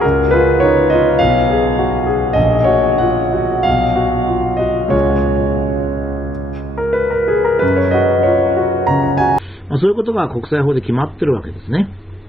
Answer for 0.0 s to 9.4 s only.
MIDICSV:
0, 0, Header, 1, 2, 480
1, 0, Start_track
1, 0, Key_signature, 6, "major"
1, 0, Tempo, 582524
1, 27, Time_signature, 4, 2, 24, 8
1, 1947, Tempo, 637620
1, 3387, Tempo, 668896
1, 5787, Tempo, 624350
1, 7144, End_track
2, 0, Start_track
2, 0, Title_t, "Grand piano"
2, 0, Program_c, 0, 0
2, 0, Control_c, 0, 64, 127
2, 12, Note_on_c, 0, 70, 52
2, 27, Note_on_c, 0, 37, 41
2, 40, Control_c, 0, 64, 0
2, 170, Control_c, 0, 64, 127
2, 254, Note_on_c, 0, 71, 54
2, 260, Note_off_c, 0, 70, 0
2, 274, Note_on_c, 0, 65, 37
2, 495, Note_on_c, 0, 73, 58
2, 499, Note_off_c, 0, 71, 0
2, 517, Note_on_c, 0, 63, 29
2, 651, Note_off_c, 0, 65, 0
2, 738, Note_off_c, 0, 73, 0
2, 740, Note_on_c, 0, 75, 58
2, 749, Note_off_c, 0, 63, 0
2, 763, Note_on_c, 0, 65, 38
2, 953, Note_off_c, 0, 37, 0
2, 978, Note_on_c, 0, 77, 64
2, 980, Note_off_c, 0, 75, 0
2, 991, Note_off_c, 0, 65, 0
2, 995, Note_on_c, 0, 35, 44
2, 997, Control_c, 0, 64, 0
2, 1118, Control_c, 0, 64, 127
2, 1239, Note_on_c, 0, 68, 37
2, 1474, Note_on_c, 0, 66, 29
2, 1612, Note_off_c, 0, 68, 0
2, 1697, Note_off_c, 0, 77, 0
2, 1700, Note_on_c, 0, 68, 38
2, 1708, Note_off_c, 0, 66, 0
2, 1923, Note_on_c, 0, 75, 64
2, 1925, Note_off_c, 0, 35, 0
2, 1939, Note_on_c, 0, 34, 40
2, 1947, Note_off_c, 0, 68, 0
2, 1959, Control_c, 0, 64, 0
2, 2098, Control_c, 0, 64, 127
2, 2158, Note_on_c, 0, 73, 51
2, 2176, Note_on_c, 0, 66, 35
2, 2179, Note_off_c, 0, 75, 0
2, 2414, Note_on_c, 0, 78, 56
2, 2428, Note_off_c, 0, 73, 0
2, 2432, Note_on_c, 0, 65, 29
2, 2585, Note_off_c, 0, 66, 0
2, 2675, Note_on_c, 0, 66, 35
2, 2683, Note_off_c, 0, 65, 0
2, 2892, Note_off_c, 0, 34, 0
2, 2901, Note_on_c, 0, 77, 58
2, 2909, Note_off_c, 0, 78, 0
2, 2916, Note_on_c, 0, 35, 35
2, 2918, Note_off_c, 0, 66, 0
2, 2940, Control_c, 0, 64, 0
2, 3053, Control_c, 0, 64, 127
2, 3147, Note_on_c, 0, 66, 33
2, 3385, Note_on_c, 0, 65, 24
2, 3520, Note_off_c, 0, 66, 0
2, 3596, Note_on_c, 0, 75, 50
2, 3605, Note_off_c, 0, 77, 0
2, 3615, Note_on_c, 0, 66, 28
2, 3616, Note_off_c, 0, 65, 0
2, 3818, Note_on_c, 0, 37, 32
2, 3825, Note_on_c, 0, 56, 23
2, 3827, Note_off_c, 0, 35, 0
2, 3834, Note_on_c, 0, 61, 25
2, 3836, Note_on_c, 0, 73, 48
2, 3844, Note_on_c, 0, 65, 23
2, 3848, Note_off_c, 0, 75, 0
2, 3858, Note_off_c, 0, 66, 0
2, 3872, Control_c, 0, 64, 0
2, 4002, Control_c, 0, 64, 127
2, 4847, Control_c, 0, 64, 0
2, 4993, Control_c, 0, 64, 127
2, 5181, Note_on_c, 0, 70, 41
2, 5184, Note_off_c, 0, 73, 0
2, 5290, Note_on_c, 0, 71, 43
2, 5307, Note_off_c, 0, 70, 0
2, 5417, Note_on_c, 0, 70, 38
2, 5422, Note_off_c, 0, 71, 0
2, 5541, Note_on_c, 0, 68, 41
2, 5545, Note_off_c, 0, 70, 0
2, 5662, Note_on_c, 0, 70, 43
2, 5666, Note_off_c, 0, 68, 0
2, 5738, Note_off_c, 0, 37, 0
2, 5742, Note_off_c, 0, 56, 0
2, 5746, Note_off_c, 0, 61, 0
2, 5751, Note_off_c, 0, 65, 0
2, 5767, Note_on_c, 0, 71, 53
2, 5782, Note_off_c, 0, 70, 0
2, 5784, Note_on_c, 0, 42, 35
2, 5803, Control_c, 0, 64, 0
2, 5898, Note_off_c, 0, 71, 0
2, 5899, Note_on_c, 0, 73, 40
2, 5917, Control_c, 0, 64, 127
2, 6010, Note_on_c, 0, 75, 52
2, 6024, Note_off_c, 0, 73, 0
2, 6034, Note_on_c, 0, 66, 30
2, 6257, Note_on_c, 0, 73, 42
2, 6259, Note_off_c, 0, 75, 0
2, 6274, Note_on_c, 0, 65, 26
2, 6414, Note_off_c, 0, 66, 0
2, 6512, Note_off_c, 0, 65, 0
2, 6515, Note_on_c, 0, 66, 33
2, 6719, Note_off_c, 0, 42, 0
2, 6744, Note_off_c, 0, 73, 0
2, 6745, Note_on_c, 0, 82, 60
2, 6757, Note_on_c, 0, 49, 30
2, 6897, Note_off_c, 0, 66, 0
2, 6982, Note_on_c, 0, 80, 57
2, 6987, Note_off_c, 0, 82, 0
2, 7003, Note_on_c, 0, 66, 32
2, 7135, Note_off_c, 0, 49, 0
2, 7144, Note_off_c, 0, 66, 0
2, 7144, Note_off_c, 0, 80, 0
2, 7144, End_track
0, 0, End_of_file